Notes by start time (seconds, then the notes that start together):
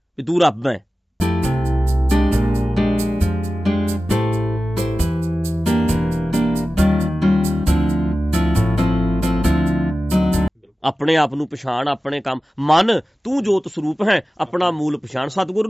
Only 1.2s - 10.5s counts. Already playing: F2 F3
1.21 A3 E4 G4, shaker
1.43 C2 C3, shaker
1.65 shaker
1.87 shaker
2.10 G#3 D4 G4, shaker
2.31 A#1 A#2, shaker
2.55 shaker
2.76 G#3 D4 G4
2.99 shaker
3.21 F2 F3, shaker
3.44 shaker
3.65 G#3 D4 G4
3.88 shaker
4.09 A1 A3 E4 G4 C5, shaker
4.33 shaker
4.77 E4 G4 C5, shaker
4.99 E2 E3, shaker
5.23 shaker
5.45 shaker
5.66 A#3 D4 G4, shaker
5.89 E1 E3, shaker
6.12 shaker
6.33 A#3 D4 G4, shaker
6.56 shaker
6.77 D#2 D#3 G3 C#4 F4, shaker
7.00 shaker
7.22 G3 C#4 F4
7.45 shaker
7.67 D2 D3 F3 C4 E4, shaker
7.89 shaker
8.33 F3 C4 E4, shaker
8.55 A1 A2, shaker
8.77 F3 C4 E4, shaker
9.22 F3 C4 E4, shaker
9.44 D2 D3 F3 C4 E4, shaker
9.66 shaker
10.10 F#3 C4 D#4, shaker
10.33 D2 D3, shaker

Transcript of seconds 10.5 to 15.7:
ਆਪਣੇ ਆਪ ਨੂੰ ਪਛਾਣ ਆਪਣੇ ਕੰਮ। ਮਨ ਤੂੰ ਜੋਤ ਸਰੂਪ ਹੈ। ਆਪਣਾ ਮੂਲ ਪਛਾਣ। ਸਤਿਗੁਰੂ